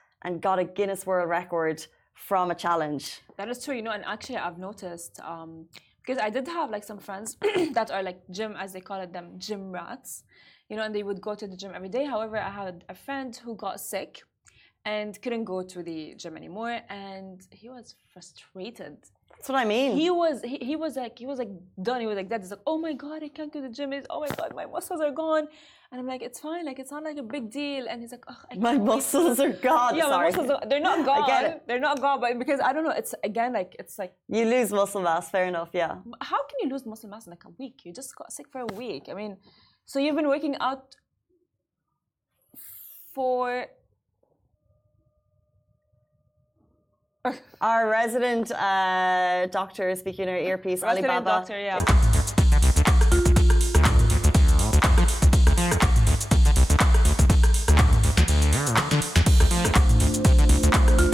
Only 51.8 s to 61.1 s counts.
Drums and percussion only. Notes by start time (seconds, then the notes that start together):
51.88 kick, clap, closed hi-hat, ride, shaker
52.03 closed hi-hat, mid tom, shaker
52.13 open hi-hat
52.27 closed hi-hat, shaker
52.38 kick, closed hi-hat, ride, shaker
52.52 closed hi-hat, shaker
52.62 open hi-hat
52.76 closed hi-hat, shaker
52.87 kick, clap, closed hi-hat, ride, shaker
53.01 cross-stick, closed hi-hat, shaker
53.12 open hi-hat
53.26 kick, closed hi-hat, shaker
53.36 kick, closed hi-hat, ride, shaker
53.50 cross-stick, closed hi-hat, shaker
53.61 open hi-hat
53.75 cross-stick, closed hi-hat, shaker
53.85 kick, clap, closed hi-hat, mid tom, ride, shaker
53.99 closed hi-hat, mid tom, shaker
54.10 open hi-hat
54.24 closed hi-hat, shaker
54.34 kick, closed hi-hat, ride, shaker
54.48 closed hi-hat, shaker
54.59 open hi-hat
54.73 closed hi-hat, shaker
54.83 kick, clap, closed hi-hat, ride, shaker
54.98 cross-stick, closed hi-hat, shaker
55.08 open hi-hat
55.22 kick, closed hi-hat, shaker
55.33 kick, closed hi-hat, ride, shaker
55.47 cross-stick, closed hi-hat, shaker
55.58 open hi-hat
55.71 cross-stick, closed hi-hat, shaker
55.82 kick, clap, closed hi-hat, ride, shaker
55.96 closed hi-hat, mid tom, shaker
56.07 open hi-hat
56.21 closed hi-hat, shaker
56.31 kick, closed hi-hat, ride, shaker
56.45 closed hi-hat, shaker
56.56 open hi-hat
56.70 closed hi-hat, shaker
56.80 kick, clap, closed hi-hat, ride, shaker
56.94 cross-stick, closed hi-hat, shaker
57.05 open hi-hat
57.19 kick, closed hi-hat, shaker
57.30 kick, closed hi-hat, ride, shaker
57.43 cross-stick, closed hi-hat, shaker
57.54 open hi-hat
57.68 cross-stick, closed hi-hat, shaker
57.78 kick, clap, closed hi-hat, mid tom, ride, shaker
57.93 closed hi-hat, mid tom, shaker
58.03 open hi-hat
58.17 snare, closed hi-hat, shaker
58.28 closed hi-hat, ride, shaker
58.42 closed hi-hat, shaker
58.53 open hi-hat
58.67 closed hi-hat, shaker
58.77 snare, clap, closed hi-hat, ride, shaker
58.91 snare, closed hi-hat, shaker
59.02 open hi-hat
59.16 snare, closed hi-hat, shaker
59.26 kick, closed hi-hat, ride, crash, shaker
59.40 cross-stick, closed hi-hat, shaker
59.51 open hi-hat
59.65 cross-stick, closed hi-hat, shaker
59.75 kick, clap, closed hi-hat, ride, shaker
59.89 closed hi-hat, mid tom, shaker
60.00 open hi-hat
60.14 closed hi-hat, shaker
60.25 kick, closed hi-hat, ride, shaker
60.39 closed hi-hat, shaker
60.49 open hi-hat
60.63 closed hi-hat, shaker
60.73 kick, clap, closed hi-hat, ride, shaker
60.88 cross-stick, closed hi-hat, shaker
60.99 open hi-hat